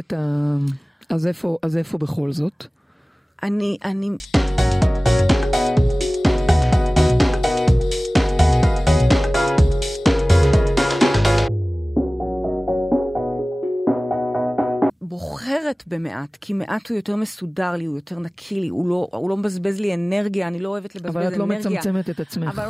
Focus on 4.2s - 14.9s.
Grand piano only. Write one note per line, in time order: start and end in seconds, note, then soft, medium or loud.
4.34 4.54 F#3 medium
4.34 4.54 C#4 medium
4.34 4.54 F#4 medium
4.34 4.54 A#4 medium
4.34 4.54 C#5 medium
4.34 4.54 F#5 medium
4.58 4.78 F#3 medium
4.58 4.78 C#4 medium
4.58 4.78 F#4 medium
4.58 4.78 A#4 medium
4.58 4.78 C#5 medium
4.58 4.78 F#5 medium
4.82 4.96 F#3 medium
4.82 4.96 C#4 medium
4.82 4.96 F#4 medium
4.82 4.96 A#4 medium
4.82 4.96 C#5 medium
4.82 4.96 D#5 medium
5.06 5.19 F#3 medium
5.06 5.19 C#4 medium
5.06 5.19 F#4 medium
5.06 5.19 A#4 medium
5.06 5.19 C#5 medium
5.06 5.19 F#5 loud
5.29 5.43 C#4 medium
5.29 5.43 F#4 medium
5.29 5.43 A#4 medium
5.29 5.43 C#5 medium
5.29 5.43 G#5 medium
5.53 5.73 B2 medium
5.53 5.74 D#4 medium
5.53 5.73 F#4 medium
5.53 5.73 B4 medium
5.53 5.73 D#5 medium
5.53 5.73 F#5 loud
6.25 6.45 B2 medium
6.25 6.45 D#4 medium
6.25 6.45 F#4 medium
6.25 6.45 B4 medium
6.25 6.45 D#5 medium
6.25 6.45 F#5 medium
6.49 6.69 B2 medium
6.49 6.69 D#4 medium
6.49 6.69 F#4 medium
6.49 6.69 B4 medium
6.49 6.69 D#5 medium
6.49 6.69 F#5 medium
6.72 6.86 B2 medium
6.72 6.86 D#4 medium
6.72 6.86 F#4 medium
6.72 6.86 B4 medium
6.72 6.86 D#5 medium
6.72 6.86 F#5 medium
6.96 7.10 B2 medium
6.96 7.10 D#4 medium
6.96 7.10 F#4 medium
6.96 7.10 B4 medium
6.96 7.10 D#5 medium
6.96 7.10 F#5 loud
7.20 7.34 B2 medium
7.20 7.34 D#4 medium
7.20 7.34 F#4 medium
7.20 7.34 B4 medium
7.20 7.34 D#5 medium
7.20 7.34 G#5 medium
7.44 7.64 B2 medium
7.44 7.64 D#4 medium
7.44 7.64 F#4 medium
7.44 7.64 B4 medium
7.44 7.64 D#5 medium
7.44 7.64 F#5 loud
8.15 8.35 B3 medium
8.15 8.35 F#4 medium
8.15 8.35 G#4 medium
8.15 8.35 B4 medium
8.15 8.35 D#5 medium
8.15 8.35 F#5 medium
8.39 8.59 B3 medium
8.39 8.59 F#4 medium
8.39 8.59 G#4 medium
8.39 8.59 B4 medium
8.39 8.59 D#5 medium
8.39 8.59 F#5 medium
8.63 8.77 B3 medium
8.63 8.77 F#4 medium
8.63 8.77 G#4 medium
8.63 8.77 B4 medium
8.63 8.77 D#5 medium
8.63 8.77 F5 medium
8.87 9.00 B3 medium
8.87 9.00 F#4 medium
8.87 9.00 G#4 medium
8.87 9.00 B4 medium
8.87 9.00 D#5 medium
8.87 9.00 F#5 loud
9.10 9.24 F#4 medium
9.10 9.24 G#4 medium
9.10 9.24 B4 medium
9.10 9.24 D#5 medium
9.10 9.24 G#5 medium
9.34 9.54 C#3 loud
9.34 9.54 F4 medium
9.34 9.54 G#4 medium
9.34 9.54 B4 medium
9.34 9.54 C#5 medium
9.34 9.54 F5 loud
10.06 10.26 C#3 medium
10.06 10.26 F4 medium
10.06 10.26 G#4 medium
10.06 10.26 B4 medium
10.06 10.26 C#5 medium
10.06 10.26 F5 medium
10.30 10.50 C#3 medium
10.30 10.50 F4 medium
10.30 10.50 G#4 medium
10.30 10.50 B4 medium
10.30 10.50 C#5 medium
10.30 10.50 F5 medium
10.53 10.67 C#3 medium
10.53 10.67 F4 medium
10.53 10.67 G#4 medium
10.53 10.67 B4 medium
10.53 10.67 C#5 medium
10.53 10.67 D#5 medium
10.77 10.91 C#3 medium
10.77 10.91 F4 medium
10.77 10.91 G#4 medium
10.77 10.91 B4 medium
10.77 10.91 C#5 medium
10.77 10.91 F5 loud
11.01 11.15 C#3 medium
11.01 11.15 F4 medium
11.01 11.15 G#4 medium
11.01 11.15 B4 medium
11.01 11.15 C#5 medium
11.01 11.15 G#5 medium
11.25 11.45 F4 medium
11.25 11.45 G#4 medium
11.25 11.45 B4 medium
11.25 11.45 C#5 medium
11.25 11.45 F5 loud
11.96 12.16 F#3 medium
11.96 12.16 C#4 medium
11.96 12.16 F#4 medium
11.96 12.16 A#4 medium
11.96 12.16 C#5 medium
11.96 12.16 F#5 medium
12.20 12.40 F#3 medium
12.20 12.40 C#4 medium
12.20 12.40 F#4 medium
12.20 12.40 A#4 medium
12.20 12.40 C#5 medium
12.20 12.40 F#5 medium
12.44 12.58 F#3 medium
12.44 12.58 C#4 medium
12.44 12.58 F#4 medium
12.44 12.58 A#4 medium
12.44 12.58 C#5 medium
12.44 12.58 D#5 medium
12.68 12.81 F#3 medium
12.68 12.81 C#4 medium
12.68 12.81 F#4 medium
12.68 12.81 A#4 medium
12.68 12.81 C#5 medium
12.68 12.81 F#5 medium
12.92 13.05 C#4 medium
12.92 13.05 F#4 medium
12.92 13.05 A#4 medium
12.92 13.05 C#5 medium
12.92 13.05 G#5 medium
13.15 13.35 B2 medium
13.15 13.35 D#4 medium
13.15 13.35 F#4 medium
13.15 13.35 B4 medium
13.15 13.35 D#5 medium
13.15 13.35 F#5 loud
13.87 14.07 B2 medium
13.87 14.07 D#4 medium
13.87 14.07 F#4 medium
13.87 14.07 B4 medium
13.87 14.07 D#5 medium
13.87 14.07 F#5 medium
14.11 14.31 B2 medium
14.11 14.31 D#4 medium
14.11 14.31 F#4 medium
14.11 14.31 B4 medium
14.11 14.31 D#5 medium
14.11 14.31 F#5 medium
14.34 14.48 B2 medium
14.34 14.48 D#4 medium
14.34 14.48 F#4 medium
14.34 14.48 B4 medium
14.34 14.48 D#5 medium
14.34 14.48 F#5 medium
14.58 14.72 B2 medium
14.58 14.72 D#4 medium
14.58 14.72 F#4 medium
14.58 14.72 B4 medium
14.58 14.72 D#5 medium
14.58 14.72 F#5 medium
14.82 14.90 B2 medium
14.82 14.90 D#4 medium
14.82 14.90 F#4 medium
14.82 14.90 B4 medium
14.82 14.90 D#5 medium
14.82 14.90 G#5 medium